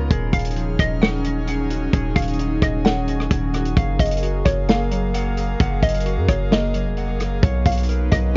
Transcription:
Already playing: C#3 B3 D#4 F4
0.10 D#1 D#3 F#3 C#4 D#4 G#4 F6, kick, closed hi-hat
0.33 D#1 F5, kick, closed hi-hat
0.39 closed hi-hat
0.45 closed hi-hat
0.51 closed hi-hat
0.56 F3, closed hi-hat
0.79 D#1 D#5, kick, cross-stick, closed hi-hat
1.02 C#4 F#5, snare
1.25 D#3, closed hi-hat
1.48 G#4, closed hi-hat
1.70 F#4, closed hi-hat
1.93 D#1 F#4 G#4, kick, closed hi-hat
2.16 D#1 F5, kick, closed hi-hat
2.22 closed hi-hat
2.28 closed hi-hat
2.34 closed hi-hat
2.39 D#4, closed hi-hat
2.62 D#1 D#5, kick, cross-stick, closed hi-hat
2.85 C#4 F#5, snare
3.08 D#3, closed hi-hat
3.20 cross-stick
3.31 D#1 G#4, kick, closed hi-hat
3.54 F#4, cross-stick, closed hi-hat
3.65 closed hi-hat
3.77 F#1 F#3 A#3 G#4 A#4 F5, kick, closed hi-hat
3.99 F#1 D#5, kick, closed hi-hat
4.05 closed hi-hat
4.11 closed hi-hat
4.17 closed hi-hat
4.23 F#4, closed hi-hat
4.45 F#1 C#5, kick, cross-stick, closed hi-hat
4.69 A#3 F5, snare
4.91 F#3, closed hi-hat
5.14 F#5, closed hi-hat
5.37 G#4, closed hi-hat
5.60 F#1 F#5, kick, closed hi-hat
5.83 F#1 D#5, kick, closed hi-hat
5.89 closed hi-hat
5.95 closed hi-hat
6.00 closed hi-hat
6.06 F#4, closed hi-hat
6.17 F#2
6.29 F#1 C#5, kick, cross-stick, closed hi-hat
6.51 A#3 D#5, snare
6.74 F#3, closed hi-hat
6.86 F1
6.97 F#5, closed hi-hat
7.15 F#1
7.20 G#4, cross-stick, closed hi-hat
7.43 B1 F#3 B3 C#4 D#4 A#4 C#5 D#5, kick, closed hi-hat
7.66 B1 F5, kick, closed hi-hat
7.72 closed hi-hat
7.78 closed hi-hat
7.83 closed hi-hat
7.89 A#4, closed hi-hat
8.11 B1 D#5, kick, cross-stick, closed hi-hat

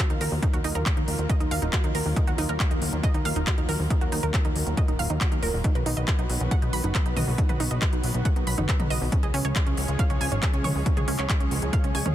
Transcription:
Already playing: D#3 F#3 A#3 F4 A#4
0.10 D#2 D#4, closed hi-hat
0.21 D#2 A#4, open hi-hat
0.32 D#2
0.43 D#4, kick, closed hi-hat
0.53 D#2 F#4, closed hi-hat
0.64 D#2 D#4, open hi-hat
0.75 D#2 A#4, closed hi-hat
0.86 kick, clap, closed hi-hat
0.97 D#2 D#4, closed hi-hat
1.08 D#2, open hi-hat
1.19 D#2, closed hi-hat
1.29 D#5, kick, closed hi-hat
1.40 D#2 D#4, closed hi-hat
1.51 D#2 F5, open hi-hat
1.62 D#1 D#4, closed hi-hat
1.73 F#4, kick, clap, closed hi-hat
1.84 D#2 D#4, closed hi-hat
1.95 D#2 A#4, open hi-hat
2.06 D#2
2.16 D#4, kick, closed hi-hat
2.27 D#2 F#4, closed hi-hat
2.38 D#2 D#4, open hi-hat
2.49 D#2 A#4, closed hi-hat
2.60 kick, clap, closed hi-hat
2.71 D#2 D#4, closed hi-hat
2.82 D#2, open hi-hat
2.92 D#2, closed hi-hat
3.03 D#5, kick, closed hi-hat
3.14 D#2 D#4, closed hi-hat
3.25 D#2 F5, open hi-hat
3.36 D#1 D#4, closed hi-hat
3.47 F#4, kick, clap, closed hi-hat
3.58 D#2 D#4, closed hi-hat
3.69 D#2 A#4, open hi-hat
3.80 D#2
3.90 D#4, kick, closed hi-hat
4.01 D#2 F#4, closed hi-hat
4.12 D#2 D#4, open hi-hat
4.23 D#2 A#4, closed hi-hat
4.34 kick, clap, closed hi-hat
4.45 D#2 D#4, closed hi-hat
4.56 D#2, open hi-hat
4.67 D#2, closed hi-hat
4.77 D#5, kick, closed hi-hat
4.88 D#1 D#4, closed hi-hat
4.99 D#1 F5, open hi-hat
5.10 D#2 D#4, closed hi-hat
5.21 F#4, kick, clap, closed hi-hat
5.32 D#2 D#4, closed hi-hat
5.43 D#1 A#4, open hi-hat
5.54 D#1
5.64 B3 D#4 F#4 B4, kick, closed hi-hat
5.75 B1 B4, closed hi-hat
5.86 B1 D#4, open hi-hat
5.97 B1 D#5, closed hi-hat
6.08 kick, clap, closed hi-hat
6.19 B1 D#4, closed hi-hat
6.30 B1, open hi-hat
6.40 B1, closed hi-hat
6.51 F#5, kick, closed hi-hat
6.62 B1 D#4, closed hi-hat
6.73 B1 B5, open hi-hat
6.84 F#1 D#4, closed hi-hat
6.95 B4, kick, clap, closed hi-hat
7.06 B1 D#4, closed hi-hat
7.17 B1 D#5, open hi-hat, mid tom
7.27 B1
7.38 D#4, kick, closed hi-hat
7.49 B1 B4, closed hi-hat, mid tom
7.60 B1 D#4, open hi-hat
7.71 B1 D#5, closed hi-hat
7.82 kick, clap, closed hi-hat
7.93 B1 D#4, closed hi-hat
8.03 B1, open hi-hat
8.14 B1, closed hi-hat
8.25 F#5, kick, closed hi-hat
8.36 B1 D#4, closed hi-hat
8.47 B1 B5, open hi-hat
8.58 F#1 D#4, closed hi-hat, mid tom
8.69 B4, kick, clap, closed hi-hat
8.80 B1 D#4, closed hi-hat, mid tom
8.90 B1 D#5, open hi-hat
9.01 B1
9.12 F3 G#3 C#4 G#4 C#5, kick, closed hi-hat
9.23 C#2 G#4, closed hi-hat
9.34 C#2 C#4, open hi-hat
9.45 C#2 C#5, closed hi-hat
9.56 kick, clap, closed hi-hat
9.66 C#2 C#4, closed hi-hat
9.77 C#2, open hi-hat
9.88 C#2, closed hi-hat
9.99 F5, kick, closed hi-hat
10.10 C#2 C#4, closed hi-hat
10.21 C#2 G#5, open hi-hat
10.32 G#1 C#4, closed hi-hat
10.43 G#4, kick, clap, closed hi-hat
10.53 C#2 C#4, closed hi-hat
10.64 C#2 C#5, open hi-hat, mid tom
10.75 C#2
10.86 C#4, kick, closed hi-hat
10.97 C#2 G#4, closed hi-hat, mid tom
11.08 C#2 C#4, open hi-hat
11.19 C#2 C#5, clap, closed hi-hat
11.30 kick, clap, closed hi-hat
11.40 C#2 C#4, closed hi-hat
11.51 C#2, open hi-hat
11.62 C#2, closed hi-hat
11.73 F5, kick, closed hi-hat
11.84 C#2 C#4, closed hi-hat
11.95 C#2 G#5, open hi-hat
12.06 D#2 C#4, closed hi-hat, mid tom

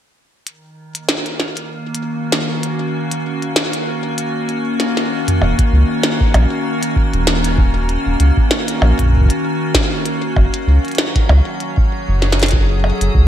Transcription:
0.47 D#3, closed hi-hat
0.92 A#3, closed hi-hat
1.09 snare
1.26 closed hi-hat
1.40 snare
1.57 closed hi-hat
1.76 C#4
1.84 F#4
1.95 closed hi-hat
2.32 snare, closed hi-hat
2.63 closed hi-hat
3.12 closed hi-hat
3.42 closed hi-hat
3.56 snare
3.73 closed hi-hat
4.18 closed hi-hat
4.49 closed hi-hat
4.80 snare, closed hi-hat
4.97 snare
5.28 closed hi-hat, mid tom
5.42 D#1, percussion blips
5.59 kick, closed hi-hat
5.73 C#2
6.03 snare, closed hi-hat
6.21 kick
6.34 A#1, closed hi-hat, percussion blips
6.83 closed hi-hat
6.96 kick
7.13 D#1, closed hi-hat
7.27 snare
7.44 closed hi-hat
7.58 kick
7.89 closed hi-hat
8.06 D#1
8.20 C#2, closed hi-hat
8.37 kick
8.51 snare
8.68 closed hi-hat
8.82 A#1, percussion blips
8.99 kick, closed hi-hat
9.02 kick
9.06 kick
9.09 kick
9.13 kick
9.17 kick
9.21 kick
9.26 kick
9.30 closed hi-hat
9.75 kick, snare, closed hi-hat
10.06 closed hi-hat
10.36 F#1 F#3, kick, percussion blips
10.54 closed hi-hat
10.67 C#2
10.85 closed hi-hat
10.88 closed hi-hat
10.92 closed hi-hat
10.95 snare, closed hi-hat
11.16 kick, closed hi-hat
11.29 C#2, percussion blips
11.60 closed hi-hat
11.75 G#4, kick
12.09 F#1
12.22 snare
12.32 snare
12.39 A4, closed hi-hat
12.42 snare, closed hi-hat
12.46 closed hi-hat
12.48 closed hi-hat
12.51 kick, closed hi-hat
12.84 percussion blips
13.01 F#1, closed hi-hat
13.15 C#2, kick

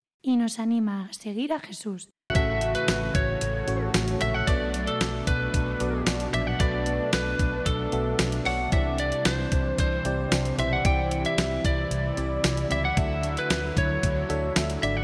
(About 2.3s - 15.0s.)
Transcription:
Already playing: C#3 A3 C#4 F#4 A4 E5
2.35 A1 A2 E3 A3 C#4 F#4 A4 E5 F#5, kick, closed hi-hat
2.61 E3 A3, closed hi-hat
2.75 B4, closed hi-hat
2.88 A1, snare, closed hi-hat, tambourine
3.15 A1 C#5, kick, closed hi-hat
3.40 A1 A2 E3, closed hi-hat
3.46 A3
3.67 A1 C#4 F#4 A4 C#5, closed hi-hat
3.94 A1, snare, closed hi-hat, tambourine
4.08 closed hi-hat
4.21 A#1 C#4 F#4 A4 E5, closed hi-hat
4.35 F#5
4.47 B1 B2 F#3 B3 D4 F#4 A4 D5, kick, closed hi-hat
4.73 F#3 B3, closed hi-hat
4.87 A4, closed hi-hat
5.01 B1, snare, closed hi-hat, tambourine
5.27 B1 B4, kick, closed hi-hat
5.53 B1 B2 F#3, kick, closed hi-hat
5.59 B3
5.80 B1 B3 F#4 A4 D5, closed hi-hat
6.06 B1, snare, closed hi-hat, tambourine
6.20 closed hi-hat
6.33 A#1 B3 F#4 A4 D5 E5, closed hi-hat
6.47 F#5
6.59 B1 B2 F#3 B3 F#4 A4 B4 D5, kick, closed hi-hat
6.86 F#3 B3, closed hi-hat
7.13 B1 B4, snare, closed hi-hat, tambourine
7.39 B1, kick, closed hi-hat
7.64 B1 B2 F#3 A4, kick, closed hi-hat
7.70 B3
7.92 B1 B3 F#4 A4 E5, closed hi-hat
8.19 B1, snare, closed hi-hat, tambourine
8.32 closed hi-hat
8.45 B1 B3 F#4 A4 C#5 F#5, open hi-hat
8.72 C2 C3 E3 G3 C4 E4 G4 D5 E5, kick, closed hi-hat
8.98 G3 C4 D5, closed hi-hat
9.12 closed hi-hat
9.25 C2 C5, snare, closed hi-hat, tambourine
9.52 C2, kick, closed hi-hat
9.77 C2 C3 G3 C5, kick, closed hi-hat
9.83 C4
10.05 C2 C4 E4 G4 D5, closed hi-hat
10.32 C2, snare, closed hi-hat, tambourine
10.45 closed hi-hat
10.58 B1 C4 E4 G4 C5 E5, closed hi-hat
10.73 F#5
10.84 C2 C3 G3 C4 E4 G4 D5 G5, kick, closed hi-hat
11.10 G3 C4, closed hi-hat
11.25 E5, closed hi-hat
11.38 C2, snare, closed hi-hat, tambourine
11.64 C2 D5, kick, closed hi-hat
11.89 C2 C3 G3, closed hi-hat
11.95 C4
12.17 C2 C4 E4 G4 D5, closed hi-hat
12.44 C2, snare, closed hi-hat, tambourine
12.57 closed hi-hat
12.70 C#2 C4 E4 G4 D5 E5, closed hi-hat
12.85 F#5
12.96 D2 D3 F#3 A3 D4 F#4 A4 E5, kick, closed hi-hat
13.23 A3 D4, closed hi-hat
13.37 B4, closed hi-hat
13.50 D2, snare, closed hi-hat, tambourine
13.77 D2 C#5, kick, closed hi-hat
14.01 D2 D3 A3, kick, closed hi-hat
14.08 D4
14.29 D2 D4 F#4 A4 E5, closed hi-hat
14.56 D2, snare, closed hi-hat, tambourine
14.70 closed hi-hat
14.82 G#1 D4 F#4 A4 D5 E5, closed hi-hat
14.97 F#5

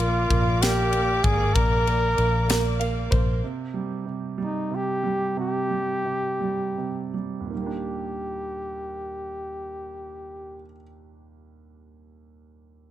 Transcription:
Already playing: A#1 F4 A#4 D5 F5 D6
0.00 A#3, ride
0.30 A#1 A#3, kick, ride
0.62 A#3 G4, snare, ride
0.93 A#3, ride
1.23 G#1 A#3 G#4, kick, ride
1.54 A#1 A#3 A#4, kick, ride
1.87 A#3, ride
2.17 A#1 A#3, ride
2.48 A#3, snare, ride
2.79 A#3 F5, ride
3.11 A#1 A#3 C5, kick, ride
3.44 C3
3.74 G3
4.06 C3
4.38 G3
4.43 D#4
4.71 C3
4.75 G4
5.04 G3
5.37 C3 G4
5.71 G3
6.05 C3
6.41 G3
6.78 C3
7.14 G3
7.40 D#2
7.46 A#2
7.51 D#3 G4
7.56 G3
7.61 A#3
7.66 D4

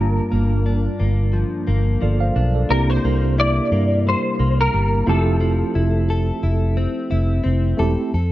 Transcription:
Already playing: G1 G2 A#3 D4 F4 A#4 A5
0.32 G1 A#3
0.66 D4
0.99 G1 A#3
1.33 F3
1.67 G1 A#3
2.01 G1 F3 A4 D5
2.20 C5 F5
2.36 B1 D4
2.55 A4 D5
2.69 C2 C3 A#3 D4 E4 G4 A#4
2.90 C5
3.05 C2 A#3
3.38 E4 D5
3.72 G2 A#3
4.07 G3 C5
4.39 C2 A#3
4.61 A#4
4.74 G1 G3
5.06 F1 F3 A3 C4 E4 G4 A4
5.41 F3
5.75 F1 E4
6.10 A4
6.43 F1 E4
6.77 C4
7.11 F1 E4
7.44 F1 C4
7.77 E1 A3 C4 E4 G4 A4
8.14 F2 A4

